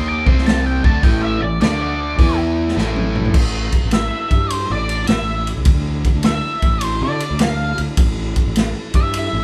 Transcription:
Already playing: D#2 D#3 A#3 D#4
0.09 D6
0.26 C2 C3 G3 C4 C6, kick
0.38 snare
0.46 A5, snare, open hi-hat
0.66 G5
0.84 D2 D3 A3 D4 A5, kick
1.03 A1 A2 E3 A3 G5, kick, open hi-hat
1.22 E5
1.42 A1 A2 E3 D5
1.61 D2 D3 A3 D4 D5, snare, open hi-hat
1.81 D5
2.19 E2 E3 B3 E4, kick, open hi-hat
2.68 snare
2.77 A1 A2 E3 A3, snare
2.96 high tom
3.15 mid tom
3.25 floor tom
3.34 A1, kick, crash
3.72 kick, ride
3.84 A1
3.91 E5, snare, ride
4.31 G2, kick, ride
4.50 C5, ride
4.70 A1 D5
4.89 ride
5.07 A1 E5, snare, ride
5.47 ride
5.57 C2
5.65 D2, kick, ride
6.04 kick, ride
6.14 D2
6.23 E5, snare, ride
6.62 A1, kick, ride
6.81 C5, ride
7.01 D3 D5
7.20 ride
7.31 D2
7.39 F5, snare, ride
7.78 D2, ride
7.97 A1, kick, ride
8.36 kick, ride
8.46 A1
8.55 snare, ride
8.94 G2 E5, kick, ride
9.13 ride
9.33 A1

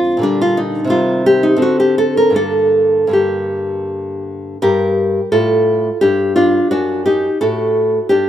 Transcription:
Already playing: F2 D3 G#3 F4
0.17 A#2 D3
0.22 G3 D4
0.42 F4
0.57 D#4
0.84 C3 D#3
0.89 G3 F4
1.26 G4
1.43 D#4
1.56 D3 C4
1.62 F#4
1.80 G4
1.98 A4
2.17 A#4
2.30 G2 D3
2.34 A#3 A4
3.07 G2 D3 A#3
3.13 G4
4.62 G2 G4 A#4
5.32 A2 F4 A4
6.01 G2 D4 G4
6.36 D4 F4
6.71 F#2 D4 F#4
7.06 D#4 G4
7.41 A2 F#4 A4
8.09 G2 D4 G4

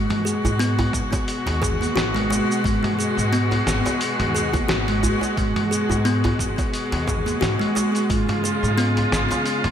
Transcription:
Already playing: B2 G#3 F#4
0.10 G#3, mid tom, open hi-hat
0.25 G#4, cabasa
0.45 G#2, djembe bass, cabasa
0.59 B3, open hi-hat, cabasa
0.78 open hi-hat, djembe tone, djembe bass
0.93 G#1, kick, mid tom, cabasa
1.12 kick, open hi-hat, djembe slap, djembe tone, cabasa
1.28 open hi-hat, cabasa
1.46 D#2, open hi-hat, djembe slap
1.62 G#4, kick, mid tom, djembe slap, cabasa
1.81 A#3, open hi-hat, cabasa
1.96 G#1 F#4, snare, open hi-hat, cabasa
2.15 G#3, open hi-hat, djembe tone
2.30 G#3, djembe slap, cabasa
2.51 cabasa
2.64 G#1 G#3, kick, open hi-hat, cabasa
2.83 G#3, mid tom, open hi-hat
2.99 G#4, cabasa
3.17 G#2, cabasa
3.33 B3, open hi-hat, cabasa
3.51 open hi-hat, djembe tone
3.66 G#1, snare, mid tom, cabasa
3.85 open hi-hat, djembe slap, djembe tone, cabasa
4.01 open hi-hat, cabasa
4.20 D#2, mid tom, open hi-hat
4.35 G#4, cabasa
4.53 A#3, kick, open hi-hat, djembe slap, djembe bass, cabasa
4.68 G#1 F#4, snare, open hi-hat, cabasa
4.88 G#3, open hi-hat
5.03 G#3, djembe bass, cabasa
5.21 djembe tone, cabasa
5.37 G#1 G#3, kick, open hi-hat, cabasa
5.56 G#3, mid tom, open hi-hat
5.71 G#4, cabasa
5.90 G#2, djembe bass, cabasa
6.05 B3, open hi-hat, cabasa
6.24 open hi-hat, djembe tone, djembe bass
6.39 G#1, kick, mid tom, cabasa
6.58 kick, open hi-hat, djembe slap, djembe tone, cabasa
6.74 open hi-hat, cabasa
6.92 D#2, open hi-hat, djembe slap
7.07 G#4, kick, mid tom, djembe slap, cabasa
7.26 A#3, open hi-hat, cabasa
7.41 G#2 F#4, snare, open hi-hat, cabasa
7.59 G#3, open hi-hat, djembe tone
7.75 G#3, djembe slap, cabasa
7.95 open hi-hat, cabasa
8.09 G#1 C#3 G#3 F4, kick, open hi-hat, cabasa
8.29 G#3, mid tom, open hi-hat
8.44 G#4, cabasa
8.63 G#2, cabasa
8.78 B3, open hi-hat, cabasa
8.97 open hi-hat, djembe tone
9.12 G#1, snare, mid tom, cabasa
9.31 open hi-hat, djembe slap, djembe tone, cabasa
9.46 open hi-hat, cabasa
9.64 D#2, mid tom, open hi-hat

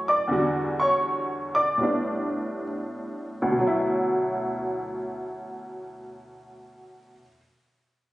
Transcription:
Already playing: F#2 E3 A3 F#4
0.08 D5 D6
0.28 E2 D3 G3
0.33 F#4
0.80 C#5 C#6
1.55 D5 D6
1.78 A2 G3 B3
1.83 D4
3.42 D2
3.51 B2
3.59 F#3
3.67 E4

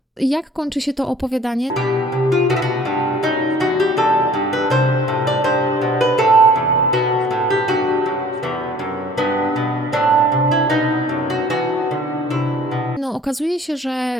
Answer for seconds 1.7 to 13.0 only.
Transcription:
Already playing: G3
1.76 B2 G4
2.12 C3
2.32 F4
2.50 B2 A3 F#4
2.56 E4
2.62 F#4
2.85 G2
3.23 F#2 D#4
3.60 E2 F#4
3.80 G4
3.97 E2 G3 A4
4.34 G2
4.53 B4
4.70 C3 G3 C5
5.08 A2
5.27 D5
5.44 G2 C5
5.81 B2
6.01 B4
6.18 A2 C4 A4
6.56 E2
6.93 B2 B3 F#4
7.31 A2
7.50 G4
7.68 G2 F#4
8.06 F#2
8.43 E2 B3
8.79 F#2
9.17 G2 B3
9.56 B2
9.92 A2 C4 D4
10.32 C3
10.51 E4
10.70 B2 B3 D#4
11.09 F#2
11.30 F#4
11.50 E3 B3 F#4
11.91 D3
12.30 C3 E4
12.71 B2

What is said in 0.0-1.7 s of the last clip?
Jak kończy się to opowiadanie?